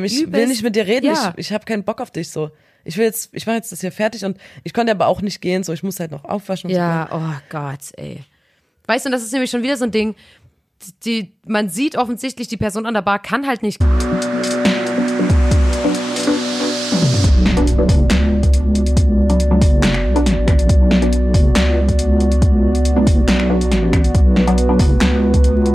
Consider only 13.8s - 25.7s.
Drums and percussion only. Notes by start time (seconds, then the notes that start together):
14.00 closed hi-hat
14.22 closed hi-hat
14.44 closed hi-hat, open hi-hat
14.51 closed hi-hat
14.65 snare, closed hi-hat
14.87 closed hi-hat
15.08 closed hi-hat
15.30 kick, closed hi-hat
15.51 kick, closed hi-hat
15.73 closed hi-hat
15.95 closed hi-hat
16.16 closed hi-hat, open hi-hat
16.23 closed hi-hat
16.92 high tom
17.02 mid tom
17.14 mid tom
17.24 kick, closed hi-hat
17.46 snare
17.57 closed hi-hat
17.67 closed hi-hat
17.89 kick, open hi-hat
18.10 snare, clap, closed hi-hat
18.43 kick, closed hi-hat
18.54 closed hi-hat
18.75 closed hi-hat
18.86 closed hi-hat
18.97 kick, closed hi-hat
19.30 closed hi-hat
19.40 closed hi-hat
19.61 kick, open hi-hat
19.83 snare, clap, closed hi-hat
19.94 finger snap
20.16 closed hi-hat
20.26 snare, closed hi-hat
20.48 finger snap, kick, closed hi-hat
20.59 closed hi-hat
20.69 kick, closed hi-hat
20.91 snare
21.02 closed hi-hat
21.13 closed hi-hat
21.34 kick, open hi-hat
21.56 snare, clap, closed hi-hat
21.88 kick, closed hi-hat
21.99 closed hi-hat
22.20 closed hi-hat
22.32 closed hi-hat
22.42 kick, closed hi-hat
22.75 closed hi-hat
22.85 closed hi-hat
23.07 kick, open hi-hat
23.28 snare, clap, closed hi-hat
23.40 finger snap
23.61 closed hi-hat
23.72 snare, closed hi-hat
23.93 finger snap, kick, closed hi-hat
24.04 closed hi-hat
24.15 kick, closed hi-hat
24.36 snare
24.47 closed hi-hat
24.58 closed hi-hat
24.79 kick, open hi-hat
25.01 snare, clap, closed hi-hat
25.34 kick, closed hi-hat
25.44 closed hi-hat
25.66 closed hi-hat